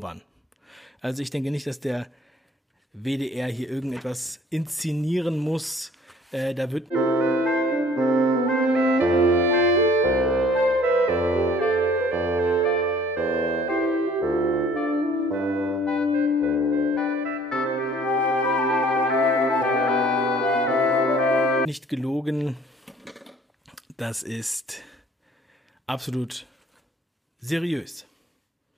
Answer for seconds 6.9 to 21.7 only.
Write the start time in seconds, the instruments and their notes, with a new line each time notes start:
6.94 bassoon C3, french horn E4, clarinet A4
7.21 clarinet B4
7.45 clarinet C5, oboe C5, flute A5
7.72 french horn D4
7.97 bassoon C3, french horn C4, clarinet A4
8.36 french horn B3
8.46 french horn C4, clarinet C5, oboe C5, flute A5
8.75 clarinet E5
9.00 bassoon F2, french horn F4, clarinet D5
9.50 oboe C5, flute A5
9.78 french horn A4
10.04 bassoon C2, french horn C5
10.55 clarinet C5, oboe C5, flute A5
10.82 french horn B4, clarinet E5
11.08 bassoon F2, french horn A4, clarinet D5
11.35 french horn G4
11.60 french horn A4, clarinet C5, oboe D5, flute F5
12.00 french horn B4
12.12 bassoon F2, french horn A4, clarinet D5
12.39 clarinet C5
12.64 oboe D5, clarinet D5, flute F5
13.17 bassoon E2, clarinet C5
13.68 french horn E4, clarinet G4, oboe C5, flute G5
14.09 french horn G4
14.21 bassoon D2, french horn F4, clarinet A4
14.63 french horn E4
14.75 french horn D4, oboe D5, flute F5
15.03 french horn E4
15.30 bassoon G2, french horn D4, clarinet B4
15.86 clarinet B4, oboe B4, flute G5
16.14 clarinet C5
16.41 bassoon D2, clarinet B4
16.70 clarinet C5
16.97 oboe B4, clarinet D5, flute G5
17.25 clarinet E5
17.51 bassoon C3, french horn C4, clarinet G4, oboe A4
17.65 french horn E4, clarinet C5
17.79 french horn C4, clarinet G4, oboe G4
17.92 french horn E4, clarinet C5
18.05 french horn C4, clarinet G4, flute G5
18.19 french horn E4, clarinet C5
18.31 french horn C4, clarinet G4
18.44 french horn E4, clarinet C5, flute B5
18.58 french horn C4, clarinet G4, flute A5
18.70 french horn E4, clarinet C5
18.83 french horn C4, clarinet G4, flute G5
18.97 french horn E4, clarinet C5
19.09 french horn C4, clarinet G4, oboe A4, flute E5
19.23 french horn E4, clarinet C5
19.36 french horn C4, clarinet G4
19.50 french horn E4, clarinet C5, flute A5
19.61 bassoon B2, french horn B3, oboe G4, clarinet G4, flute G5
19.75 french horn D4, clarinet B4
19.88 french horn B3, clarinet G4, oboe B4
20.02 french horn D4, clarinet B4
20.16 french horn B3, clarinet G4
20.28 french horn D4, clarinet B4
20.41 french horn B3, clarinet G4, flute F5
20.54 french horn D4, clarinet B4
20.67 bassoon C3, french horn E4, clarinet G4, oboe A4, flute E5
20.80 french horn C4, clarinet E4
20.92 french horn E4, clarinet G4
21.06 french horn C4, clarinet E4, flute D5
21.18 french horn E4, oboe G4, clarinet G4, flute E5
21.31 french horn C4, clarinet E4
21.45 french horn E4, clarinet G4
21.58 french horn C4, clarinet E4